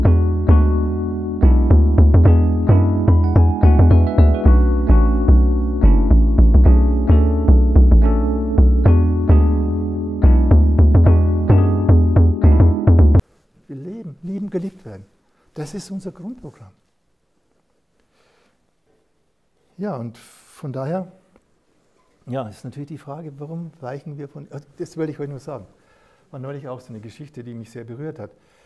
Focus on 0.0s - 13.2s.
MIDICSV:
0, 0, Header, 1, 3, 480
1, 0, Start_track
1, 0, Tempo, 550459
1, 44, Time_signature, 4, 2, 24, 8
1, 11507, End_track
2, 0, Start_track
2, 0, Title_t, "Tine electric piano"
2, 0, Program_c, 0, 4
2, 0, Control_c, 0, 64, 127
2, 28, Note_on_c, 0, 56, 88
2, 41, Note_on_c, 0, 59, 85
2, 52, Note_on_c, 0, 62, 84
2, 54, Control_c, 0, 64, 0
2, 63, Note_on_c, 0, 66, 95
2, 192, Control_c, 0, 64, 127
2, 332, Note_off_c, 0, 56, 0
2, 338, Note_off_c, 0, 59, 0
2, 343, Note_off_c, 0, 62, 0
2, 349, Note_off_c, 0, 66, 0
2, 410, Note_on_c, 0, 56, 89
2, 420, Note_on_c, 0, 59, 85
2, 431, Note_on_c, 0, 62, 83
2, 443, Note_on_c, 0, 66, 104
2, 1081, Note_off_c, 0, 56, 0
2, 1086, Note_off_c, 0, 59, 0
2, 1091, Note_off_c, 0, 62, 0
2, 1097, Note_off_c, 0, 66, 0
2, 1230, Note_on_c, 0, 56, 91
2, 1242, Note_on_c, 0, 59, 85
2, 1253, Note_on_c, 0, 62, 86
2, 1264, Note_on_c, 0, 64, 104
2, 1828, Note_off_c, 0, 56, 0
2, 1834, Note_off_c, 0, 59, 0
2, 1840, Note_off_c, 0, 62, 0
2, 1845, Note_off_c, 0, 64, 0
2, 1953, Note_on_c, 0, 56, 90
2, 1964, Note_on_c, 0, 59, 83
2, 1975, Note_on_c, 0, 62, 80
2, 1986, Note_on_c, 0, 68, 97
2, 2254, Note_off_c, 0, 56, 0
2, 2260, Note_off_c, 0, 59, 0
2, 2265, Note_off_c, 0, 62, 0
2, 2271, Note_off_c, 0, 68, 0
2, 2329, Note_on_c, 0, 56, 90
2, 2340, Note_on_c, 0, 59, 83
2, 2352, Note_on_c, 0, 62, 80
2, 2363, Note_on_c, 0, 64, 102
2, 2687, Note_on_c, 0, 83, 71
2, 2815, Note_off_c, 0, 83, 0
2, 2825, Note_on_c, 0, 78, 73
2, 2918, Note_off_c, 0, 78, 0
2, 2927, Note_on_c, 0, 80, 85
2, 3000, Note_off_c, 0, 56, 0
2, 3006, Note_off_c, 0, 59, 0
2, 3012, Note_off_c, 0, 62, 0
2, 3018, Note_off_c, 0, 64, 0
2, 3149, Note_off_c, 0, 80, 0
2, 3149, Note_on_c, 0, 56, 92
2, 3162, Note_on_c, 0, 59, 82
2, 3167, Note_on_c, 0, 78, 78
2, 3172, Note_on_c, 0, 62, 82
2, 3184, Note_on_c, 0, 66, 97
2, 3389, Note_off_c, 0, 78, 0
2, 3401, Note_off_c, 0, 66, 0
2, 3406, Note_on_c, 0, 71, 65
2, 3407, Note_on_c, 0, 76, 71
2, 3412, Note_on_c, 0, 66, 53
2, 3536, Note_off_c, 0, 76, 0
2, 3537, Note_off_c, 0, 71, 0
2, 3540, Note_off_c, 0, 66, 0
2, 3547, Note_on_c, 0, 76, 74
2, 3552, Note_on_c, 0, 71, 62
2, 3638, Note_off_c, 0, 76, 0
2, 3643, Note_off_c, 0, 71, 0
2, 3648, Note_on_c, 0, 74, 75
2, 3648, Note_on_c, 0, 76, 75
2, 3654, Note_on_c, 0, 68, 67
2, 3748, Note_off_c, 0, 56, 0
2, 3754, Note_off_c, 0, 59, 0
2, 3759, Note_off_c, 0, 62, 0
2, 3778, Note_off_c, 0, 74, 0
2, 3781, Note_off_c, 0, 68, 0
2, 3786, Note_on_c, 0, 71, 66
2, 3791, Note_on_c, 0, 66, 57
2, 3869, Note_off_c, 0, 76, 0
2, 3871, Note_on_c, 0, 57, 87
2, 3882, Note_on_c, 0, 61, 80
2, 3893, Note_on_c, 0, 62, 80
2, 3894, Note_off_c, 0, 66, 0
2, 3896, Control_c, 0, 64, 0
2, 3904, Note_on_c, 0, 66, 100
2, 4013, Note_off_c, 0, 71, 0
2, 4033, Control_c, 0, 64, 127
2, 4173, Note_off_c, 0, 57, 0
2, 4179, Note_off_c, 0, 61, 0
2, 4184, Note_off_c, 0, 62, 0
2, 4190, Note_off_c, 0, 66, 0
2, 4248, Note_on_c, 0, 57, 90
2, 4260, Note_on_c, 0, 61, 85
2, 4271, Note_on_c, 0, 62, 84
2, 4283, Note_on_c, 0, 66, 99
2, 4920, Note_off_c, 0, 57, 0
2, 4926, Note_off_c, 0, 61, 0
2, 4931, Note_off_c, 0, 62, 0
2, 4937, Note_off_c, 0, 66, 0
2, 5069, Note_on_c, 0, 57, 92
2, 5081, Note_on_c, 0, 61, 83
2, 5092, Note_on_c, 0, 62, 80
2, 5103, Note_on_c, 0, 64, 98
2, 5668, Note_off_c, 0, 57, 0
2, 5674, Note_off_c, 0, 61, 0
2, 5680, Note_off_c, 0, 62, 0
2, 5685, Note_off_c, 0, 64, 0
2, 5789, Note_on_c, 0, 57, 91
2, 5800, Note_on_c, 0, 61, 85
2, 5812, Note_on_c, 0, 62, 82
2, 5823, Note_on_c, 0, 68, 99
2, 6092, Note_off_c, 0, 57, 0
2, 6098, Note_off_c, 0, 61, 0
2, 6103, Note_off_c, 0, 62, 0
2, 6109, Note_off_c, 0, 68, 0
2, 6169, Note_on_c, 0, 57, 89
2, 6181, Note_on_c, 0, 61, 81
2, 6192, Note_on_c, 0, 62, 84
2, 6204, Note_on_c, 0, 69, 102
2, 6841, Note_off_c, 0, 57, 0
2, 6846, Note_off_c, 0, 61, 0
2, 6852, Note_off_c, 0, 62, 0
2, 6858, Note_off_c, 0, 69, 0
2, 6991, Note_on_c, 0, 57, 89
2, 7002, Note_on_c, 0, 61, 86
2, 7013, Note_on_c, 0, 62, 86
2, 7025, Note_on_c, 0, 69, 102
2, 7589, Note_off_c, 0, 57, 0
2, 7594, Note_off_c, 0, 61, 0
2, 7600, Note_off_c, 0, 62, 0
2, 7606, Note_off_c, 0, 69, 0
2, 7710, Note_on_c, 0, 56, 88
2, 7721, Note_on_c, 0, 59, 81
2, 7732, Note_on_c, 0, 62, 81
2, 7733, Control_c, 0, 64, 0
2, 7743, Note_on_c, 0, 66, 98
2, 7893, Control_c, 0, 64, 127
2, 8013, Note_off_c, 0, 56, 0
2, 8018, Note_off_c, 0, 59, 0
2, 8023, Note_off_c, 0, 62, 0
2, 8029, Note_off_c, 0, 66, 0
2, 8091, Note_on_c, 0, 56, 94
2, 8102, Note_on_c, 0, 59, 84
2, 8112, Note_on_c, 0, 62, 84
2, 8123, Note_on_c, 0, 68, 102
2, 8761, Note_off_c, 0, 56, 0
2, 8767, Note_off_c, 0, 59, 0
2, 8772, Note_off_c, 0, 62, 0
2, 8778, Note_off_c, 0, 68, 0
2, 8911, Note_on_c, 0, 56, 93
2, 8922, Note_on_c, 0, 59, 81
2, 8934, Note_on_c, 0, 62, 83
2, 8945, Note_on_c, 0, 64, 99
2, 9509, Note_off_c, 0, 56, 0
2, 9514, Note_off_c, 0, 59, 0
2, 9520, Note_off_c, 0, 62, 0
2, 9526, Note_off_c, 0, 64, 0
2, 9629, Note_on_c, 0, 56, 93
2, 9640, Note_on_c, 0, 59, 80
2, 9651, Note_on_c, 0, 62, 82
2, 9663, Note_on_c, 0, 66, 93
2, 9932, Note_off_c, 0, 56, 0
2, 9938, Note_off_c, 0, 59, 0
2, 9943, Note_off_c, 0, 62, 0
2, 9949, Note_off_c, 0, 66, 0
2, 10008, Note_on_c, 0, 56, 90
2, 10020, Note_on_c, 0, 59, 84
2, 10031, Note_on_c, 0, 62, 85
2, 10042, Note_on_c, 0, 67, 79
2, 10080, Note_off_c, 0, 67, 0
2, 10099, Note_on_c, 0, 68, 104
2, 10680, Note_off_c, 0, 56, 0
2, 10686, Note_off_c, 0, 59, 0
2, 10691, Note_off_c, 0, 62, 0
2, 10725, Note_off_c, 0, 68, 0
2, 10829, Note_on_c, 0, 56, 90
2, 10840, Note_on_c, 0, 59, 86
2, 10851, Note_on_c, 0, 62, 84
2, 10863, Note_on_c, 0, 63, 77
2, 10919, Note_off_c, 0, 63, 0
2, 10919, Note_on_c, 0, 64, 98
2, 11428, Note_off_c, 0, 56, 0
2, 11433, Note_off_c, 0, 59, 0
2, 11439, Note_off_c, 0, 62, 0
2, 11473, Note_off_c, 0, 64, 0
2, 11507, End_track
3, 0, Start_track
3, 0, Title_t, "Log drum bass"
3, 0, Program_c, 1, 39
3, 44, Note_on_c, 1, 40, 114
3, 389, Note_off_c, 1, 40, 0
3, 424, Note_on_c, 1, 38, 104
3, 764, Note_on_c, 1, 40, 97
3, 777, Note_off_c, 1, 38, 0
3, 1209, Note_off_c, 1, 40, 0
3, 1246, Note_on_c, 1, 35, 101
3, 1463, Note_off_c, 1, 35, 0
3, 1487, Note_on_c, 1, 38, 105
3, 1704, Note_off_c, 1, 38, 0
3, 1726, Note_on_c, 1, 38, 102
3, 1852, Note_off_c, 1, 38, 0
3, 1866, Note_on_c, 1, 40, 96
3, 1957, Note_off_c, 1, 40, 0
3, 1964, Note_on_c, 1, 40, 111
3, 2310, Note_off_c, 1, 40, 0
3, 2344, Note_on_c, 1, 42, 91
3, 2654, Note_off_c, 1, 42, 0
3, 2684, Note_on_c, 1, 40, 96
3, 2902, Note_off_c, 1, 40, 0
3, 2926, Note_on_c, 1, 40, 103
3, 3052, Note_off_c, 1, 40, 0
3, 3165, Note_on_c, 1, 38, 93
3, 3291, Note_off_c, 1, 38, 0
3, 3305, Note_on_c, 1, 40, 95
3, 3396, Note_off_c, 1, 40, 0
3, 3406, Note_on_c, 1, 40, 93
3, 3532, Note_off_c, 1, 40, 0
3, 3646, Note_on_c, 1, 38, 90
3, 3772, Note_off_c, 1, 38, 0
3, 3885, Note_on_c, 1, 35, 111
3, 4230, Note_off_c, 1, 35, 0
3, 4265, Note_on_c, 1, 33, 97
3, 4575, Note_off_c, 1, 33, 0
3, 4607, Note_on_c, 1, 35, 95
3, 5050, Note_off_c, 1, 35, 0
3, 5085, Note_on_c, 1, 30, 89
3, 5303, Note_off_c, 1, 30, 0
3, 5324, Note_on_c, 1, 33, 101
3, 5543, Note_off_c, 1, 33, 0
3, 5565, Note_on_c, 1, 33, 96
3, 5691, Note_off_c, 1, 33, 0
3, 5705, Note_on_c, 1, 35, 90
3, 5796, Note_off_c, 1, 35, 0
3, 5805, Note_on_c, 1, 35, 111
3, 6150, Note_off_c, 1, 35, 0
3, 6185, Note_on_c, 1, 38, 92
3, 6494, Note_off_c, 1, 38, 0
3, 6524, Note_on_c, 1, 35, 95
3, 6743, Note_off_c, 1, 35, 0
3, 6764, Note_on_c, 1, 35, 98
3, 6891, Note_off_c, 1, 35, 0
3, 6902, Note_on_c, 1, 33, 89
3, 7140, Note_on_c, 1, 35, 90
3, 7154, Note_off_c, 1, 33, 0
3, 7452, Note_off_c, 1, 35, 0
3, 7481, Note_on_c, 1, 35, 102
3, 7701, Note_off_c, 1, 35, 0
3, 7722, Note_on_c, 1, 40, 109
3, 8068, Note_off_c, 1, 40, 0
3, 8103, Note_on_c, 1, 38, 94
3, 8445, Note_on_c, 1, 40, 102
3, 8458, Note_off_c, 1, 38, 0
3, 8889, Note_off_c, 1, 40, 0
3, 8925, Note_on_c, 1, 35, 91
3, 9143, Note_off_c, 1, 35, 0
3, 9164, Note_on_c, 1, 38, 107
3, 9383, Note_off_c, 1, 38, 0
3, 9405, Note_on_c, 1, 38, 85
3, 9531, Note_off_c, 1, 38, 0
3, 9545, Note_on_c, 1, 40, 88
3, 9636, Note_off_c, 1, 40, 0
3, 9647, Note_on_c, 1, 40, 113
3, 9991, Note_off_c, 1, 40, 0
3, 10024, Note_on_c, 1, 42, 103
3, 10334, Note_off_c, 1, 42, 0
3, 10366, Note_on_c, 1, 40, 93
3, 10584, Note_off_c, 1, 40, 0
3, 10605, Note_on_c, 1, 40, 106
3, 10731, Note_off_c, 1, 40, 0
3, 10844, Note_on_c, 1, 38, 90
3, 10971, Note_off_c, 1, 38, 0
3, 10984, Note_on_c, 1, 40, 93
3, 11076, Note_off_c, 1, 40, 0
3, 11225, Note_on_c, 1, 40, 98
3, 11316, Note_off_c, 1, 40, 0
3, 11324, Note_on_c, 1, 38, 99
3, 11451, Note_off_c, 1, 38, 0
3, 11463, Note_on_c, 1, 40, 90
3, 11507, Note_off_c, 1, 40, 0
3, 11507, End_track
0, 0, End_of_file